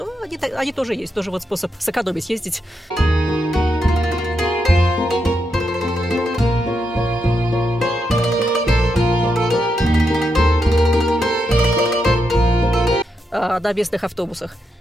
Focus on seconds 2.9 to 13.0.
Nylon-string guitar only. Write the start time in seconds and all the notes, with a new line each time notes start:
2.99 D#3
3.28 D#4 F#4 A#4
3.55 D#4 F#4 A#4
3.84 A#3
4.13 D#4 F#4 A#4
4.40 D#4 F#4 A#4
4.69 F3
4.98 C4 F4 A#4
5.25 C4 F4 A#4
5.53 F3
5.82 C4 F4 A4
6.10 C4 F4 A4
6.39 A#3
6.66 F4 A#4 C#5
6.96 F4 A#4 C#5
7.24 F3
7.52 F4 A#4 C#5
7.80 F4 A#4 C#5
8.10 A#3
8.39 A#4 C5 D5
8.67 A#4 C5 D5
8.95 F3
9.23 A#4 C5 D5
9.53 A#4 C5 D5
9.82 D#3
10.10 D#4 G4 A#4
10.37 D#4 G4 A#4
10.66 A#3
10.93 D#4 G4 A#4
11.21 D#4 G4 A#4
11.49 A#3
11.76 F4 A#4 C5
12.06 F4 A#4 C5
12.33 F3
12.62 F4 A#4 C5
12.90 F4 A#4 C5